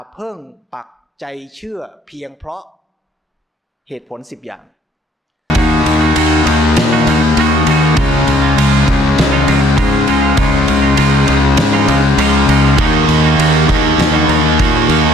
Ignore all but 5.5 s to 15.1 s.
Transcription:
<<
  \new Staff \with { instrumentName = "Clean electric guitar" } { \time 4/4 \key cis \mixolydian \tempo 4 = 100 <dis ais dis' fis'>8. <ais dis' fis'>16 <dis ais dis' fis'>4~ <dis ais dis' fis'>16 <ais dis' fis'>16 <dis ais dis' fis'>8 <dis ais dis' fis'>8 <dis ais dis' fis'>16 <ais dis' fis'>16 | <cis eis gis dis' eis'>8. <gis dis' eis'>16 <cis eis gis dis' eis'>4~ <cis eis gis dis' eis'>16 <gis dis' eis'>16 <eis gis dis' eis'>8 <cis eis gis dis' eis'>8 <eis gis dis' eis'>16 <gis dis' eis'>16 | <cis eis gis dis' eis'>8. <gis dis' eis'>16 <cis eis gis dis' eis'>4~ <cis eis gis dis' eis'>16 <gis dis' eis'>16 <eis gis dis' eis'>8 <cis eis gis dis' eis'>8 <eis gis dis' eis'>16 <gis dis' eis'>16 | <dis ais dis' fis'>8. <ais dis' fis'>16 <dis ais dis' fis'>4~ <dis ais dis' fis'>16 <ais dis' fis'>16 <dis ais dis' fis'>8 <dis ais dis' fis'>8 <dis ais dis' fis'>16 <ais dis' fis'>16 | }
  \new Staff \with { instrumentName = "Distorted electric guitar" } { \time 4/4 \key cis \mixolydian r1 | r1 | r1 | <dis ais dis'>4. <dis ais dis'>4. <dis ais dis'>4 | }
  \new Staff \with { instrumentName = "Distorted electric guitar" } { \time 4/4 \key cis \mixolydian <dis ais dis'>4. <dis ais dis'>2~ <dis ais dis'>8 | <cis gis cis'>4. <cis gis cis'>2~ <cis gis cis'>8 | <cis gis cis'>4. <cis gis cis'>2~ <cis gis cis'>8 | <dis ais dis'>4. <dis ais dis'>2~ <dis ais dis'>8 | }
  \new Staff \with { instrumentName = "Fingered electric bass" } { \clef bass \time 4/4 \key cis \mixolydian dis,8 dis,8 dis,8 dis,8 ais,8 dis,8 dis,8 dis,8 | cis,8 cis,8 cis,8 cis,8 cis,8 cis,8 gis,8 cis,8 | cis,8 cis,8 cis,8 cis,8 gis,8 cis,8 cis,8 cis,8 | dis,8 dis,8 dis,8 dis,8 dis,8 dis,8 ais,8 dis,8 | }
  \new DrumStaff \with { instrumentName = "Drums" } \drummode { \time 4/4 <bd cymr>8 cymr8 cymr8 cymr8 <cymr sn>8 cymr8 cymr8 cymr8 | <bd cymr>8 cymr8 cymr8 <bd cymr>8 <cymr sn>8 cymr8 <bd cymr>8 cymr8 | <bd cymr>8 cymr8 cymr8 cymr8 <cymr sn>8 cymr8 cymr8 cymr8 | <bd cymr>8 cymr8 cymr8 <bd cymr>8 <cymr sn>8 cymr8 <bd cymr>8 cymr8 | }
>>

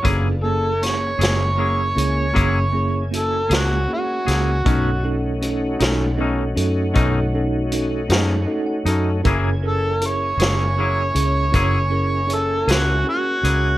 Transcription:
<<
  \new Staff \with { instrumentName = "Harmonica" } { \time 12/8 \key fis \mixolydian \tempo 4. = 52 r8 a'8 cis''2. a'8 fis'8 fis'4~ | fis'4 r1 r4 | r8 a'8 cis''2. a'8 fis'8 fis'4 | }
  \new Staff \with { instrumentName = "Tine electric piano" } { \time 12/8 \key fis \mixolydian << { r1. | r1 r4 dis''16 fis''16 a''8 | r1. | } \\ { <ais cis' e' gis'>8 <ais cis' e' gis'>8 <ais cis' e' gis'>8 <ais cis' e' gis'>8 <ais cis' e' gis'>8 <ais cis' e' gis'>8 <ais cis' e' gis'>8 <ais cis' e' gis'>8 <ais cis' e' fis'>8 <ais cis' e' gis'>8 <ais cis' e' gis'>8 <ais cis' e' gis'>8 | <cis' dis' fis' a'>8 <cis' dis' fis' a'>8 <cis' dis' fis' a'>8 <cis' dis' fis' a'>8 <cis' dis' fis' a'>8 <cis' dis' fis' a'>8 <cis' dis' fis' a'>8 <cis' dis' fis' a'>8 <cis' dis' fis' a'>8 <cis' dis' fis' gis'>8 <cis' dis' fis' a'>8 <cis' dis' fis' a'>8 | <cis' e' gis' ais'>8 <cis' e' gis' ais'>8 <cis' e' gis' ais'>8 <cis' e' gis' ais'>8 <cis' e' gis' cis''>8 <cis' e' gis' cis''>8 <cis' e' gis' ais'>8 <cis' e' gis' ais'>8 <cis' e' gis' cis''>8 <cis' e' gis' ais'>8 <cis' e' gis' ais'>8 <cis' e' gis' cis''>8 | } >> }
  \new Staff \with { instrumentName = "Tonewheel organ" } { \time 12/8 \key fis \mixolydian <b d' eis' a'>8 <ais cis' e' gis''>1~ <ais cis' e' gis''>4. | <a cis' dis' fis'>1. | <ais cis' e' gis''>1. | }
  \new Staff \with { instrumentName = "Clean electric guitar" } { \time 12/8 \key fis \mixolydian <fis ais e' gis'>8 r4 <ais e' gis'>8 <fis ais e' gis'>8 r8 <fis ais e' gis'>8 r4 <ais e' gis'>8 r8 <ais e' gis'>8 | <b, a cis' dis'>8 r4 <a cis' dis'>8 <b, a cis' dis'>8 r8 <b, a cis' dis'>8 r4 <a cis' dis'>8 r8 <a cis' dis'>8 | <fis ais e' gis'>8 r4 <ais e' gis'>8 <fis ais e' gis'>8 r8 <fis ais e' gis'>8 r4 <ais e' gis'>8 r8 <ais e' gis'>8 | }
  \new Staff \with { instrumentName = "Fingered electric bass" } { \clef bass \time 12/8 \key fis \mixolydian fis,,4. fis,,4 cis,8 fis,,4. cis,8 r8 cis,8 | b,,4. b,,4 fis,8 b,,4. fis,8 r8 fis,8 | fis,,4. fis,,4 cis,8 fis,,4. cis,8 r8 cis,8 | }
  \new DrumStaff \with { instrumentName = "Drums" } \drummode { \time 12/8 <hh bd>4 <hh sn>8 <hh sn>4 hh8 <hh bd>4 hh8 <hh sn>4 <hh sn>8 | <hh bd>4 hh8 <hh sn>4 hh8 <hh bd>4 hh8 <hh sn>4 hh8 | <hh bd>4 hh8 <hh sn>4 hh8 <hh bd>4 hh8 <hh sn>4 hh8 | }
>>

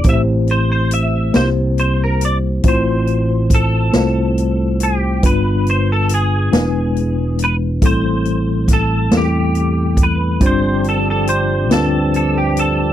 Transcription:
<<
  \new Staff \with { instrumentName = "Clean electric guitar" } { \time 6/8 \key a \minor \tempo 4. = 46 e''8 c''16 c''16 e''8 c''8 c''16 bes'16 d''8 | c''4 a'4. g'8 | b'8 c''16 a'16 aes'4. b'8 | c''4 a'8 g'4 b'8 |
c''8 a'16 a'16 c''8 a'8 a'16 g'16 a'8 | }
  \new Staff \with { instrumentName = "Tine electric piano" } { \time 6/8 \key a \minor <a c' e' g' c''>4 r8 <bes c' d' e' g' c''>4 r8 | <a c' e' f' c''>4 r8 <a c' e' f' c''>4 r8 | <g b d' f' b'>4 r8 <gis b d' e' b'>4 r8 | <g a c' e' a'>4 r8 <g a c' e' a'>4 r8 |
<g c' d' f' c''>4 r8 <g c' d' f' b'>4 r8 | }
  \new Staff \with { instrumentName = "Tine electric piano" } { \clef bass \time 6/8 \key a \minor a,4. c4. | a,4. r4. | g,4. e4. | a,4. r4. |
g,4. r4. | }
  \new Staff \with { instrumentName = "Tonewheel organ" } { \time 6/8 \key a \minor r2. | r2. | r2. | r2. |
<f g c' d' g'>2. | }
  \new Staff \with { instrumentName = "Fingered electric bass" } { \clef bass \time 6/8 \key a \minor a,,4. c,4. | a,,4. c,4. | g,,4. e,,4. | a,,4. e,4. |
g,,4. d,4. | }
  \new DrumStaff \with { instrumentName = "Drums" } \drummode { \time 6/8 <hh bd>8 hh8 hh8 <hh sn>8 hh8 hh8 | <hh bd>8 hh8 <hh bd>8 <hh sn>8 hh8 hh8 | <hh bd>8 hh8 hh8 <hh sn>8 hh8 hh8 | <hh bd>8 hh8 <hh bd sn>8 <hh sn>8 hh8 <hh bd>8 |
<hh bd>8 hh8 hh8 <hh sn>8 hh8 hh8 | }
>>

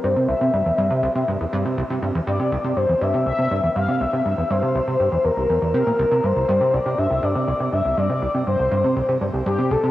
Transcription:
<<
  \new Staff \with { instrumentName = "Analog synth lead" } { \time 4/4 \key c \mixolydian \tempo 4 = 121 c''8 e''2. r8 | r8 d''4 c''8 e''8 e''4 f''8 | e''4 c''4. bes'4 bes'8~ | bes'8 c''4 d''8 e''8 d''4 e''8 |
d''4 c''4. r8 g'8 a'8 | }
  \new Staff \with { instrumentName = "Analog synth bass" } { \clef bass \time 4/4 \key c \mixolydian g,16 c16 c,16 c16 g,16 e,16 g,16 c16 c,16 c16 g,16 e,16 g,16 c16 c,16 c16 | g,16 e,16 g,16 c16 c,16 c16 g,16 e,16 g,16 c16 c,16 c16 g,16 e,16 g,16 c16 | c,16 c16 g,16 e,16 g,16 c16 c,16 c16 g,16 e,16 e,16 c,16 e,16 e,16 c16 bes,16 | c,16 c16 g,16 c,16 g,16 c16 c,16 c16 g,16 c,16 g,16 c16 c,16 c16 g,16 c,16 |
g,16 c16 c,16 c16 g,16 c,16 g,16 c16 c,16 c16 g,16 c,16 g,16 c16 c,16 c16 | }
>>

